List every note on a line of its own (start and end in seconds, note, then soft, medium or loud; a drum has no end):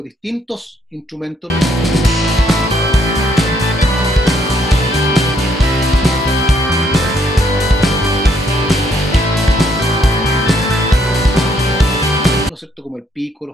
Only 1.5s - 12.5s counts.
1.50 2.06 E2 medium
1.50 2.04 B2 medium
1.50 2.03 E3 medium
1.50 2.04 E3 medium
1.50 2.04 G3 medium
1.50 2.05 B3 loud
1.50 2.05 E4 loud
1.60 1.81 B1 medium
1.60 snare loud
1.60 open hi-hat medium
1.83 2.03 G#1 medium
1.83 snare medium
1.95 snare medium
2.04 2.33 A1 medium
2.04 2.26 A2 medium
2.04 2.26 E3 medium
2.04 2.27 A3 loud
2.04 2.28 C4 medium
2.04 2.67 E4 medium
2.04 2.28 E4 loud
2.04 kick loud
2.04 crash loud
2.27 2.48 A2 medium
2.27 2.49 E3 medium
2.27 2.49 A3 medium
2.27 2.50 C4 medium
2.27 2.50 E4 medium
2.27 open hi-hat medium
2.39 kick medium
2.48 2.63 A1 medium
2.48 2.70 A2 medium
2.48 2.72 E3 medium
2.48 2.72 A3 medium
2.48 2.72 C4 medium
2.48 2.73 E4 medium
2.48 snare loud
2.48 open hi-hat medium
2.70 2.85 A1 medium
2.70 2.93 A2 medium
2.70 2.94 E3 medium
2.70 2.94 A3 medium
2.70 2.95 C4 medium
2.70 2.95 E4 medium
2.70 3.40 G4 loud
2.70 open hi-hat medium
2.94 3.08 A1 medium
2.94 3.15 A2 loud
2.94 3.15 E3 loud
2.94 3.16 A3 medium
2.94 3.16 C4 medium
2.94 3.17 E4 loud
2.94 kick loud
2.94 open hi-hat medium
3.15 3.30 C2 medium
3.15 3.37 A2 medium
3.15 3.38 E3 medium
3.15 3.38 A3 medium
3.15 3.39 C4 medium
3.15 3.39 E4 medium
3.15 open hi-hat medium
3.36 3.52 A1 medium
3.36 3.59 A2 medium
3.36 3.60 E3 medium
3.36 3.60 A3 loud
3.36 3.61 C4 medium
3.36 3.72 A4 loud
3.36 snare loud
3.36 open hi-hat medium
3.40 3.61 E4 medium
3.59 3.75 A1 medium
3.59 3.81 A2 medium
3.59 3.82 E3 medium
3.59 3.82 A3 medium
3.59 3.82 C4 medium
3.59 3.82 E4 medium
3.59 open hi-hat medium
3.79 4.04 B2 medium
3.79 4.28 B4 loud
3.79 3.84 D5 medium
3.79 kick loud
3.79 open hi-hat medium
3.83 4.11 B1 loud
3.83 4.04 G2 loud
3.83 4.05 D3 loud
3.83 4.05 G3 medium
3.83 4.05 B3 loud
3.83 4.05 D4 loud
4.04 4.26 G2 medium
4.04 4.25 B2 medium
4.04 4.27 D3 medium
4.04 4.27 G3 medium
4.04 4.27 B3 medium
4.04 4.28 D4 medium
4.04 open hi-hat medium
4.16 kick medium
4.26 4.41 B1 medium
4.26 4.48 G2 medium
4.26 4.48 B2 medium
4.26 4.50 D3 medium
4.26 4.49 G3 medium
4.26 4.49 B3 medium
4.26 4.50 D4 medium
4.26 4.72 G4 medium
4.26 snare loud
4.26 open hi-hat medium
4.49 4.63 B1 medium
4.49 4.70 G2 medium
4.49 4.70 B2 medium
4.49 4.70 D3 medium
4.49 4.71 G3 medium
4.49 4.71 B3 medium
4.49 4.72 D4 medium
4.49 open hi-hat medium
4.69 4.86 B1 medium
4.69 4.92 G2 loud
4.69 4.92 B2 medium
4.69 4.93 D3 loud
4.69 4.93 G3 loud
4.69 4.93 A4 medium
4.69 kick loud
4.69 open hi-hat medium
4.73 4.93 B3 medium
4.73 4.93 D4 medium
4.92 5.08 D2 medium
4.92 5.15 G2 medium
4.92 5.13 B2 medium
4.92 5.16 D3 loud
4.92 5.15 G3 medium
4.92 5.14 B3 medium
4.92 5.15 D4 medium
4.92 5.34 G4 loud
4.92 open hi-hat medium
5.15 5.30 B1 medium
5.15 5.38 G2 medium
5.15 5.36 B2 medium
5.15 5.38 D3 medium
5.15 5.37 G3 loud
5.15 5.37 B3 medium
5.15 5.37 D4 loud
5.15 snare loud
5.15 open hi-hat medium
5.28 snare soft
5.37 5.51 B1 medium
5.37 5.59 G2 medium
5.37 5.58 B2 medium
5.37 5.59 D3 medium
5.37 5.60 G3 medium
5.37 5.59 B3 medium
5.37 5.59 D4 medium
5.37 open hi-hat medium
5.60 5.88 C2 loud
5.60 5.80 C3 loud
5.60 5.82 G3 medium
5.60 5.82 C4 medium
5.60 5.83 E4 loud
5.60 6.30 E4 medium
5.60 kick loud
5.60 open hi-hat medium
5.82 6.03 C3 medium
5.82 6.05 G3 medium
5.82 6.05 C4 medium
5.82 6.05 E4 medium
5.82 open hi-hat medium
5.93 kick medium
5.93 snare soft
6.03 6.17 C2 medium
6.03 6.26 C3 medium
6.03 6.27 G3 medium
6.03 6.27 C4 medium
6.03 6.27 E4 loud
6.03 snare loud
6.03 open hi-hat medium
6.25 6.39 C2 medium
6.25 6.48 C3 medium
6.25 6.49 G3 medium
6.25 6.49 C4 medium
6.25 6.50 E4 medium
6.25 6.95 G4 loud
6.25 open hi-hat medium
6.49 6.63 C2 loud
6.49 6.69 C3 loud
6.49 6.70 G3 loud
6.49 6.71 C4 loud
6.49 6.71 E4 loud
6.49 kick loud
6.49 open hi-hat medium
6.70 6.84 E2 medium
6.70 6.91 C3 medium
6.70 6.92 G3 medium
6.70 6.93 C4 medium
6.70 6.93 E4 medium
6.70 open hi-hat medium
6.91 7.06 F1 medium
6.91 7.13 C3 medium
6.91 7.14 G3 medium
6.91 7.14 C4 medium
6.91 7.14 E4 medium
6.91 7.39 A4 medium
6.91 snare loud
6.91 open hi-hat medium
7.06 snare soft
7.14 7.29 G1 medium
7.14 7.37 G2 medium
7.14 7.37 D3 loud
7.14 7.38 G3 loud
7.14 7.38 B3 medium
7.14 7.39 D4 loud
7.14 open hi-hat medium
7.37 7.65 G1 medium
7.37 7.58 G2 medium
7.37 7.59 D3 loud
7.37 7.60 G3 medium
7.37 7.60 B3 loud
7.37 7.61 D4 loud
7.37 7.84 B4 loud
7.37 kick medium
7.37 open hi-hat medium
7.60 7.81 G2 medium
7.60 7.81 D3 medium
7.60 7.82 G3 medium
7.60 7.83 B3 medium
7.60 7.83 D4 medium
7.60 open hi-hat medium
7.71 kick medium
7.80 7.94 G1 medium
7.80 8.03 G2 medium
7.80 8.03 D3 medium
7.80 8.04 G3 medium
7.80 8.04 B3 medium
7.80 8.28 G4 medium
7.80 snare loud
7.80 open hi-hat medium
7.84 8.05 D4 medium
8.01 8.16 G1 medium
8.01 8.24 G2 medium
8.01 8.25 D3 medium
8.01 8.25 G3 medium
8.01 open hi-hat medium
8.05 8.26 B3 medium
8.05 8.26 D4 medium
8.25 8.39 G1 loud
8.25 8.46 G2 medium
8.25 8.47 D3 loud
8.25 8.47 G3 loud
8.25 8.48 B3 loud
8.25 8.49 D4 loud
8.25 8.36 A4 medium
8.25 kick loud
8.25 open hi-hat medium
8.47 8.61 B1 medium
8.47 8.69 G2 medium
8.47 8.69 D3 medium
8.47 8.70 G3 medium
8.47 8.71 B3 medium
8.47 8.71 D4 medium
8.47 8.90 G4 medium
8.47 open hi-hat medium
8.69 8.83 G1 medium
8.69 8.90 G2 medium
8.69 8.91 D3 medium
8.69 8.92 G3 medium
8.69 8.92 B3 medium
8.69 8.93 D4 medium
8.69 snare loud
8.69 open hi-hat medium
8.91 9.05 G1 medium
8.91 9.13 G2 medium
8.91 9.13 D3 medium
8.91 9.13 G3 medium
8.91 9.14 B3 medium
8.91 9.14 D4 medium
8.91 open hi-hat medium
9.13 9.42 A1 medium
9.13 9.34 A2 medium
9.13 9.35 E3 loud
9.13 9.36 A3 loud
9.13 9.36 C4 loud
9.13 9.82 E4 medium
9.13 9.37 E4 medium
9.13 kick loud
9.13 open hi-hat medium
9.35 9.57 A2 medium
9.35 9.58 E3 medium
9.35 9.59 A3 medium
9.35 9.59 C4 medium
9.35 9.60 E4 medium
9.35 open hi-hat medium
9.48 kick medium
9.48 snare soft
9.59 9.72 A1 medium
9.59 9.79 A2 medium
9.59 9.80 E3 medium
9.59 9.81 A3 medium
9.59 9.81 C4 medium
9.59 9.82 E4 loud
9.59 snare loud
9.59 open hi-hat medium
9.79 9.95 A1 medium
9.79 10.00 A2 medium
9.79 10.01 E3 medium
9.79 10.02 A3 medium
9.79 10.02 C4 medium
9.79 10.03 E4 loud
9.79 10.49 G4 loud
9.79 open hi-hat medium
10.02 10.17 A1 loud
10.02 10.22 A2 medium
10.02 10.23 E3 medium
10.02 10.24 A3 loud
10.02 10.25 C4 loud
10.02 10.25 E4 loud
10.02 kick loud
10.02 open hi-hat medium
10.24 10.38 C2 loud
10.24 10.45 A2 medium
10.24 10.46 E3 medium
10.24 10.47 A3 medium
10.24 10.47 C4 medium
10.24 10.48 E4 medium
10.24 open hi-hat medium
10.46 10.61 A1 loud
10.46 10.68 A2 medium
10.46 10.68 E3 medium
10.46 10.69 A3 medium
10.46 10.70 C4 medium
10.46 10.70 E4 medium
10.46 10.92 A4 loud
10.46 snare loud
10.46 open hi-hat medium
10.60 snare soft
10.69 10.83 A1 medium
10.69 10.90 A2 medium
10.69 10.90 E3 medium
10.69 10.91 A3 medium
10.69 10.91 C4 medium
10.69 10.91 E4 loud
10.69 open hi-hat medium
10.91 11.20 B1 medium
10.91 11.12 G2 medium
10.91 11.12 B2 medium
10.91 11.13 D3 loud
10.91 11.13 G3 medium
10.91 11.12 B3 loud
10.91 11.13 D4 loud
10.91 11.37 B4 loud
10.91 kick loud
10.91 open hi-hat medium
11.13 11.35 G2 medium
11.13 11.34 B2 medium
11.13 11.35 D3 medium
11.13 11.35 G3 medium
11.13 11.35 B3 medium
11.13 11.36 D4 medium
11.13 open hi-hat medium
11.25 kick medium
11.25 snare soft
11.34 11.49 B1 loud
11.34 11.56 G2 medium
11.34 11.55 B2 medium
11.34 11.57 D3 medium
11.34 11.56 G3 medium
11.34 11.57 B3 medium
11.34 11.58 D4 loud
11.34 11.81 G4 medium
11.34 snare loud
11.34 open hi-hat medium
11.57 11.72 B1 medium
11.57 11.79 G2 medium
11.57 11.78 B2 medium
11.57 11.80 D3 medium
11.57 11.79 G3 medium
11.57 11.79 B3 medium
11.57 11.80 D4 loud
11.57 open hi-hat medium
11.79 11.94 B1 loud
11.79 12.01 G2 medium
11.79 11.99 B2 loud
11.79 12.02 D3 loud
11.79 12.00 G3 medium
11.79 12.01 B3 loud
11.79 12.01 D4 loud
11.79 12.03 A4 medium
11.79 kick loud
11.79 open hi-hat medium
12.00 12.16 D2 medium
12.00 12.23 G2 medium
12.00 12.22 B2 medium
12.00 12.24 D3 loud
12.00 12.23 G3 medium
12.00 12.23 B3 medium
12.00 12.24 D4 medium
12.00 12.43 G4 medium
12.00 open hi-hat medium
12.23 12.39 B1 medium
12.23 12.45 G2 medium
12.23 12.45 B2 medium
12.23 12.46 D3 medium
12.23 12.46 G3 loud
12.23 12.46 B3 medium
12.23 12.47 D4 medium
12.23 snare loud
12.23 open hi-hat medium
12.36 snare soft
12.46 12.50 B1 medium
12.46 12.50 G2 medium
12.46 12.50 B2 medium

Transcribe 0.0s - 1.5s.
los distintos instrumentos,